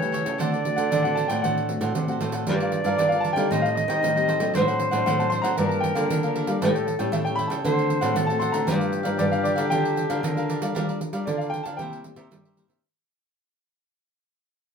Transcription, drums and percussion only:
0.02 pandeiro soft
0.14 pandeiro medium
0.26 pandeiro medium
0.40 pandeiro medium
0.54 pandeiro soft
0.65 pandeiro medium
0.78 pandeiro medium
0.92 pandeiro medium
1.05 pandeiro soft
1.17 pandeiro medium
1.30 pandeiro medium
1.44 pandeiro medium
1.57 pandeiro soft
1.69 pandeiro medium
1.81 pandeiro medium
1.95 pandeiro medium
2.08 pandeiro soft
2.21 pandeiro medium
2.32 pandeiro medium
2.47 pandeiro medium
2.60 pandeiro soft
2.72 pandeiro medium
2.85 pandeiro medium
2.99 pandeiro medium
3.12 pandeiro soft
3.24 pandeiro medium
3.37 pandeiro medium
3.52 pandeiro medium
3.66 pandeiro soft
3.77 pandeiro medium
3.90 pandeiro medium
4.04 pandeiro medium
4.17 pandeiro soft
4.29 pandeiro medium
4.40 pandeiro medium
4.55 pandeiro medium
4.68 pandeiro soft
4.80 pandeiro medium
4.93 pandeiro medium
5.07 pandeiro medium
5.20 pandeiro soft
5.32 pandeiro medium
5.44 pandeiro medium
5.58 pandeiro medium
5.71 pandeiro soft
5.84 pandeiro medium
5.96 pandeiro medium
6.10 pandeiro medium
6.23 pandeiro soft
6.36 pandeiro medium
6.47 pandeiro medium
6.62 pandeiro medium
6.76 pandeiro soft
6.88 pandeiro medium
7.00 pandeiro medium
7.13 pandeiro medium
7.27 pandeiro soft
7.39 pandeiro medium
7.51 pandeiro medium
7.65 pandeiro medium
7.79 pandeiro soft
7.90 pandeiro medium
8.02 pandeiro medium
8.16 pandeiro medium
8.30 pandeiro soft
8.42 pandeiro medium
8.54 pandeiro medium
8.68 pandeiro medium
8.81 pandeiro soft
8.93 pandeiro medium
9.05 pandeiro medium
9.19 pandeiro medium
9.33 pandeiro soft
9.45 pandeiro medium
9.58 pandeiro medium
9.72 pandeiro medium
9.85 pandeiro soft
9.97 pandeiro medium
10.10 pandeiro medium
10.24 pandeiro medium
10.37 pandeiro soft
10.50 pandeiro medium
10.62 pandeiro medium
10.76 pandeiro medium
10.89 pandeiro soft
11.01 pandeiro medium
11.13 pandeiro medium
11.27 pandeiro medium
11.41 pandeiro soft
11.54 pandeiro medium
11.65 pandeiro medium
11.79 pandeiro medium
11.93 pandeiro soft
12.04 pandeiro medium
12.16 pandeiro medium
12.32 pandeiro medium
12.45 pandeiro soft
12.57 pandeiro medium
12.70 pandeiro medium

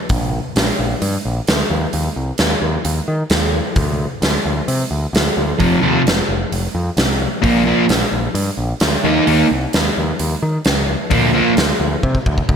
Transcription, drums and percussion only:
0.09 kick medium
0.09 open hi-hat medium
0.56 snare loud
0.56 open hi-hat medium
1.02 open hi-hat medium
1.47 snare loud
1.47 open hi-hat soft
1.93 open hi-hat soft
2.38 snare loud
2.38 open hi-hat soft
2.85 open hi-hat medium
3.30 snare loud
3.30 open hi-hat soft
3.76 kick medium
3.76 open hi-hat soft
4.22 snare medium
4.22 open hi-hat medium
4.68 open hi-hat medium
5.15 snare loud
5.15 open hi-hat medium
5.60 kick medium
5.60 open hi-hat soft
6.07 snare loud
6.07 open hi-hat medium
6.52 open hi-hat soft
6.97 snare loud
6.97 open hi-hat soft
7.44 kick medium
7.44 open hi-hat soft
7.89 snare medium
7.89 open hi-hat medium
8.35 open hi-hat medium
8.80 snare loud
8.80 open hi-hat medium
9.27 open hi-hat soft
9.73 snare loud
9.73 open hi-hat soft
10.19 open hi-hat medium
10.65 snare loud
10.65 open hi-hat soft
11.11 kick loud
11.11 open hi-hat soft
11.57 snare loud
11.57 open hi-hat soft
12.03 kick medium
12.15 kick medium
12.26 kick medium
12.38 kick medium
12.49 kick medium

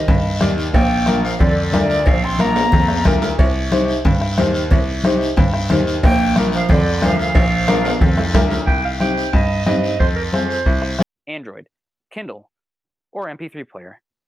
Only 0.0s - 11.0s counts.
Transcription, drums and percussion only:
0.08 bombo low medium
0.08 cowbell medium
0.08 high conga soft
0.08 low conga medium
0.08 long guiro medium
0.41 bombo rim medium
0.41 cowbell medium
0.41 high conga medium
0.41 short guiro medium
0.58 short guiro medium
0.74 bombo low medium
0.74 cowbell loud
0.74 high conga soft
0.74 long guiro medium
1.06 bombo rim medium
1.06 cowbell medium
1.06 high conga medium
1.06 short guiro medium
1.25 short guiro medium
1.39 bombo low medium
1.39 cowbell medium
1.39 high conga soft
1.39 low conga medium
1.39 long guiro medium
1.73 bombo rim medium
1.73 cowbell medium
1.73 high conga medium
1.73 low timbale medium
1.73 short guiro medium
1.90 short guiro medium
2.06 bombo low medium
2.06 cowbell loud
2.06 long guiro medium
2.39 bombo rim medium
2.39 cowbell medium
2.39 high conga medium
2.39 short guiro medium
2.56 high timbale loud
2.56 short guiro medium
2.72 bombo low medium
2.72 cowbell medium
2.72 high conga soft
2.72 low conga medium
2.72 long guiro medium
2.88 bombo rim medium
2.88 high timbale medium
3.05 bombo low medium
3.05 bombo rim medium
3.05 cowbell medium
3.05 high conga medium
3.05 low conga medium
3.05 short guiro medium
3.22 low timbale medium
3.22 short guiro medium
3.39 bombo low medium
3.39 cowbell loud
3.39 high conga soft
3.72 bombo rim medium
3.72 cowbell medium
3.72 high conga medium
3.72 short guiro medium
3.88 short guiro medium
4.05 bombo low medium
4.05 cowbell medium
4.05 high conga soft
4.05 low conga medium
4.05 long guiro medium
4.21 bombo rim medium
4.38 bombo rim medium
4.38 cowbell medium
4.38 high conga medium
4.38 low timbale medium
4.38 short guiro medium
4.54 short guiro medium
4.71 bombo low medium
4.71 cowbell loud
4.71 high conga soft
4.71 low conga medium
4.71 long guiro medium
5.04 bombo rim medium
5.04 cowbell medium
5.04 high conga medium
5.04 short guiro medium
5.21 short guiro medium
5.36 bombo low medium
5.36 cowbell medium
5.36 high conga soft
5.36 low conga medium
5.36 long guiro medium
5.54 bombo rim medium
5.70 bombo rim medium
5.70 cowbell medium
5.70 high conga medium
5.70 low conga medium
5.70 short guiro medium
5.87 short guiro medium
6.03 bombo low medium
6.03 cowbell loud
6.03 high conga soft
6.03 long guiro medium
6.36 bombo rim medium
6.36 cowbell medium
6.36 high conga medium
6.36 short guiro medium
6.52 short guiro medium
6.69 bombo low medium
6.69 cowbell medium
6.69 high conga soft
6.69 low conga medium
6.69 long guiro medium
7.02 bombo rim medium
7.02 cowbell medium
7.02 high conga medium
7.02 short guiro medium
7.19 short guiro medium
7.35 bombo low medium
7.35 cowbell loud
7.35 high conga soft
7.35 long guiro medium
7.68 bombo rim medium
7.68 cowbell medium
7.68 high conga medium
7.68 high timbale medium
7.68 short guiro medium
7.85 high timbale medium
7.85 short guiro medium
8.01 bombo low medium
8.01 cowbell medium
8.01 high conga soft
8.01 low conga medium
8.01 long guiro medium
8.18 bombo rim medium
8.18 low timbale medium
8.34 bombo low medium
8.34 bombo rim medium
8.34 cowbell medium
8.34 high conga medium
8.34 low timbale loud
8.34 short guiro medium
8.50 low timbale medium
8.50 short guiro medium
8.67 bombo low medium
8.67 high conga soft
8.67 long guiro medium
9.00 bombo rim medium
9.00 high conga medium
9.00 short guiro medium
9.17 short guiro medium
9.33 bombo low medium
9.33 high conga soft
9.33 long guiro medium
9.66 bombo rim medium
9.66 high conga medium
9.66 short guiro medium
9.84 short guiro medium
10.00 bombo low medium
10.00 high conga soft
10.00 long guiro medium
10.33 bombo rim medium
10.33 high conga medium
10.33 short guiro medium
10.50 short guiro medium
10.66 bombo low medium
10.66 high conga soft
10.66 long guiro medium
10.82 bombo rim medium
10.99 bombo rim medium
10.99 high conga medium
10.99 short guiro medium

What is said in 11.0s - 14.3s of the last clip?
Android, Kindle, or MP3 player.